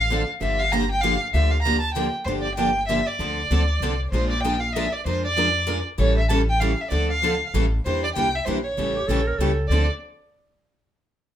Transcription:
Already playing: A1 F5
0.12 D3 F3 C4 D4 A4
0.40 G1 D3 F3 A#3 D4 G4 E5
0.60 F5
0.72 D3 F3 A#3 D4 G4 A#5
0.91 G5
1.01 D3 F3 A#3 D4 G4 F5
1.34 D2 D3 F3 A#3 D4 G4 E5
1.51 F5
1.62 D3 F3 A#5
1.66 A#3 D4 G4
1.81 A5
1.94 D3 F3 A#3 D4 G4 G5
2.25 G1 D3 F3 A#3 D4 C5
2.29 G4
2.42 D5
2.55 D3 F3 A#3 D4 G4 G5
2.88 D3 F3 A#3 D4 G4 E5
3.07 D5
3.19 D2 D3 F3 C4 D4 A4
3.51 D2 D3 F3 C4 D4 A4
3.80 C2 D3 F3 C4 D4 A4
4.11 A#1 F3 G#3 D4 F4 A#4 C5
4.30 D5
4.41 F3 G#3 D4 G5
4.45 F4 A#4
4.60 F5
4.72 F3 G#3 D#5 E5
4.76 D4 F4 A#4
4.92 D5
5.06 F2 F3 G#3 D4 F4 A#4 C5
5.25 D5
5.36 F3 G#3 D4 F4 A#4
5.68 F3 G#3 D4 F4 A#4
5.98 A1 E3 G3 C#4 E4 A4 C#5
6.17 E5
6.29 E3 G3 C#4 E4 A4 A5
6.49 G5
6.60 E3 G3 C#4 E4 A4 F5
6.81 E5
6.90 D2 D3 F3 C4 D4 A4 D5
7.10 F5
7.22 D3 F3 C4 D4 A4
7.54 A1 E3 G3 C#4 E4 A4
7.85 E2 E3 G3 A#3 D4 E4 G4 A#4 C5
8.04 D5
8.15 C2 E3 G3 A#3 D4 G4 G5
8.19 E4 A#4
8.36 E5
8.45 A#1 E3 G3 A#3 D4 E4 G4 A#4 C5
8.64 C#5
8.77 A1 C#3 E3 G3 A3 C#4 E4 G4 A4
8.96 G4
9.07 A#1 C#3 E3 G3 A3 C#4 E4 G4 A4
9.27 A#4
9.38 C#2 C#3 E3 G3 A3 C#4 E4 G4 A4
9.68 D2 D3 F3 C4 D4 A4 D5
9.72 A4

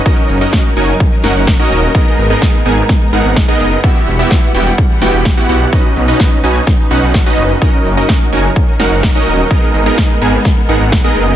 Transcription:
Already playing: C#4
0.06 F#3 C#4 D#4 F#4 A#4 D#5, kick, closed hi-hat
0.18 closed hi-hat
0.29 F#1, open hi-hat
0.41 C#4 D#4 F#4 A#4 D#5, closed hi-hat
0.53 kick, snare, closed hi-hat
0.65 closed hi-hat
0.77 F#1 C#4 D#4 F#4 A#4 G#5, open hi-hat
0.89 closed hi-hat
1.00 kick, closed hi-hat
1.12 closed hi-hat
1.24 F#1 C#4 D#4 F#4 A#4 F#5, snare, open hi-hat
1.36 F#1, closed hi-hat
1.47 kick, snare, closed hi-hat
1.59 C#4 D#4 F#4 A#4 D#5, closed hi-hat
1.71 D#1, open hi-hat
1.83 closed hi-hat
1.95 G#3 B3 D#4 G#4 A#4 D#5, kick, closed hi-hat
2.07 closed hi-hat
2.18 G#1, open hi-hat
2.30 B3 D#4 G#4 A#4 D#5, closed hi-hat
2.42 kick, snare, closed hi-hat
2.54 closed hi-hat
2.66 G#1 B3 D#4 G#4 A#4 G#5, open hi-hat
2.78 closed hi-hat
2.89 kick, snare, closed hi-hat
3.01 closed hi-hat
3.13 G#1 B3 D#4 G#4 A#4 F#5, open hi-hat
3.25 G#1, closed hi-hat
3.36 kick, snare, closed hi-hat
3.48 B3 D#4 G#4 A#4 D#5, closed hi-hat
3.60 F#1, open hi-hat
3.72 open hi-hat
3.84 E3 G3 B3 E4 F#4 G4 E5 F#5, kick, closed hi-hat
3.96 closed hi-hat
4.07 E1, open hi-hat
4.19 B3 E4 F#4 G4 E5, closed hi-hat
4.31 kick, snare, closed hi-hat
4.43 closed hi-hat
4.55 E1 B3 E4 F#4 G4 G5, open hi-hat
4.66 closed hi-hat
4.78 kick, closed hi-hat
4.90 closed hi-hat
5.02 E1 B3 E4 F#4 G4 G5, snare, open hi-hat
5.14 E1, closed hi-hat
5.25 kick, snare, closed hi-hat
5.37 B3 E4 F#4 G4 F#5, closed hi-hat
5.49 B1 B3 E4 F#4 G4 F#5, open hi-hat
5.61 closed hi-hat
5.73 C#4 D#4 F#4 B4 D#5, kick, closed hi-hat
5.85 closed hi-hat
5.96 B1, open hi-hat
6.08 C#4 D#4 F#4 B4 D#5, closed hi-hat
6.20 kick, snare, closed hi-hat
6.32 closed hi-hat
6.44 B1 C#4 D#4 F#4 B4 G#5, open hi-hat
6.55 closed hi-hat
6.67 kick, snare, closed hi-hat
6.79 closed hi-hat
6.91 B1 C#4 D#4 F#4 B4 F#5, open hi-hat
7.03 B1, closed hi-hat
7.14 kick, snare, closed hi-hat
7.26 C#4 D#4 F#4 B4 D#5, closed hi-hat
7.38 F#1, open hi-hat
7.50 open hi-hat
7.62 F#3 C#4 D#4 F#4 A#4 D#5, kick, closed hi-hat
7.74 closed hi-hat
7.85 F#1, open hi-hat
7.97 C#4 D#4 F#4 A#4 D#5, closed hi-hat
8.09 kick, snare, closed hi-hat
8.21 closed hi-hat
8.33 F#1 C#4 D#4 F#4 A#4 G#5, open hi-hat
8.45 closed hi-hat
8.56 kick, closed hi-hat
8.68 closed hi-hat
8.80 F#1 C#4 D#4 F#4 A#4 F#5, snare, open hi-hat
8.92 F#1, closed hi-hat
9.03 kick, snare, closed hi-hat
9.15 C#4 D#4 F#4 A#4 D#5, closed hi-hat
9.27 D#1, open hi-hat
9.39 closed hi-hat
9.51 G#3 B3 D#4 G#4 A#4 D#5, kick, closed hi-hat
9.63 closed hi-hat
9.74 G#1, open hi-hat
9.86 B3 D#4 G#4 A#4 D#5, closed hi-hat
9.98 kick, snare, closed hi-hat
10.10 closed hi-hat
10.22 G#1 B3 D#4 G#4 A#4 G#5, open hi-hat
10.33 closed hi-hat
10.45 kick, snare, closed hi-hat
10.57 closed hi-hat
10.69 G#1 B3 D#4 G#4 A#4 F#5, open hi-hat
10.81 G#1, closed hi-hat
10.92 kick, snare, closed hi-hat
11.04 B3 D#4 G#4 A#4 D#5, closed hi-hat
11.16 F#1, open hi-hat
11.28 open hi-hat

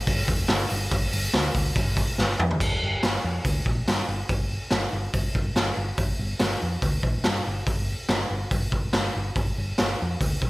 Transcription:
0.07 G1, kick, open hi-hat
0.28 F1, kick, open hi-hat
0.48 G1, snare, open hi-hat
0.70 G1, open hi-hat
0.91 G1, kick, open hi-hat
1.12 G1, open hi-hat
1.33 D2, snare, open hi-hat
1.55 D2, kick, open hi-hat
1.76 G1, kick, open hi-hat
1.97 kick, open hi-hat
2.18 G1, snare
2.39 F2, mid tom
2.51 floor tom
2.60 G1, kick, crash
2.83 G1
3.03 G1, snare, open hi-hat
3.24 F2
3.45 D2, kick, open hi-hat
3.66 A#1, kick
3.88 G2, snare, open hi-hat
4.09 G1
4.29 G1, kick, open hi-hat
4.71 G1, snare, open hi-hat
4.93 G1
5.13 G1, kick, open hi-hat
5.35 G1, kick
5.56 G1, snare, open hi-hat
5.77 G1
5.98 G1, kick, open hi-hat
6.19 G1
6.40 G1, snare, open hi-hat
6.63 F2
6.82 D2, kick, open hi-hat
7.03 A#1, kick
7.24 G2, snare, open hi-hat
7.47 G1
7.66 G1, kick, open hi-hat
8.09 G1, snare, open hi-hat
8.31 G1
8.51 G1, kick, open hi-hat
8.72 G1, kick
8.93 G1, snare, open hi-hat
9.16 G1
9.36 G1, kick, open hi-hat
9.58 G1
9.78 G1, snare, open hi-hat
10.02 F2
10.21 D2, kick, open hi-hat
10.41 A#1, kick

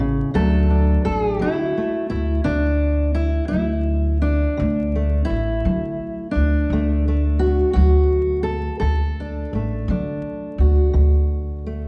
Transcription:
Already playing: A1 C#4 E4 A4
0.00 C#3
0.34 D2 D3 F#3 A3 D4 A4
0.70 D4
1.05 A1 G#4
1.32 G4
1.39 D3 F#3 E4
1.50 F#4
1.77 A3
2.10 D2 E4
2.44 D2 D3 D4
3.15 E4
3.48 F#3 E4
3.53 D2
4.22 D4
4.57 D2 D3
4.96 A3
5.25 E4
5.30 A1
5.65 D3 F#3
6.31 D4
6.35 D2
6.70 D2 D3 A3
7.08 A3
7.39 F#4
7.73 D2 F#3 F#4
8.43 A4
8.80 D2 D3 A4
9.20 D4
9.53 A1 A3
9.88 D3 F#3 D4
10.58 D2 F#4
10.93 D2 D3
11.66 A3

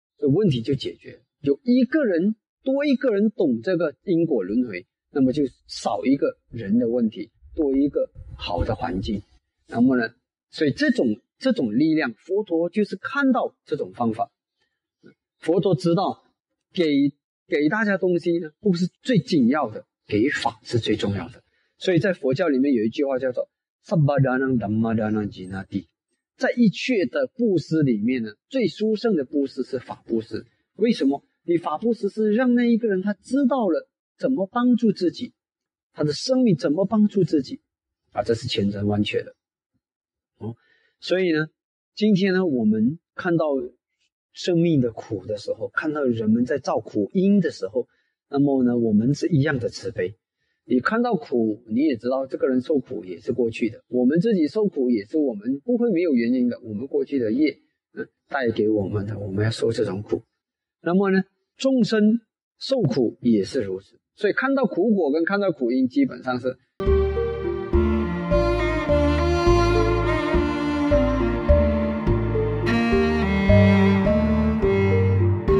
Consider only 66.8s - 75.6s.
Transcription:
Already playing: A#2 G3 G4
66.86 D2 G4
67.16 A#4
67.45 F4
67.72 D#2 D#3 A3 D4 F4
68.04 F3
68.31 A1 F4 D5
68.59 D#4 F4
68.89 D#2 D4 D5
69.18 F4
69.46 A1 F4
69.75 A4
70.04 D#4 F4
70.33 D#2 D4 F4
70.91 A1 C4 D5
71.20 A#3 F4
71.42 A#3
71.49 D#2 A3 D5
72.07 A1 F4
72.35 A4
72.63 A#3 F4
72.91 D#2 A#2 D3 G4
73.23 G3
73.48 G2 D#5
73.78 G4
74.05 D#2 A3 D#5
74.62 G2 G3 G4
74.91 A#4
75.20 F4
75.48 D#2 A#3 G4

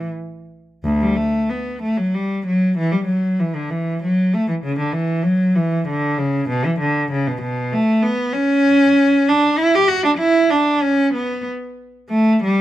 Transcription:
0.84 D2
1.01 G3
1.16 A3
1.50 B3
1.82 A3
1.97 F#3
2.14 G3
2.47 F#3
2.78 E3
2.92 G3
3.06 F#3
3.40 E3
3.55 D3
3.71 E3
4.04 F#3
4.34 A3
4.49 E3
4.64 C#3
4.79 D3
4.93 E3
5.23 F#3
5.56 E3
5.89 D3
6.18 C#3
6.49 B2
6.66 E3
6.81 D3
7.11 C#3
7.28 B2
7.42 B2
7.73 A3
8.03 B3
8.33 C#4
9.29 D4
9.58 E4
9.75 G4
9.88 F#4
10.04 D4
10.19 E4
10.50 D4
10.83 C#4
11.14 B3
12.09 A3
12.44 G3

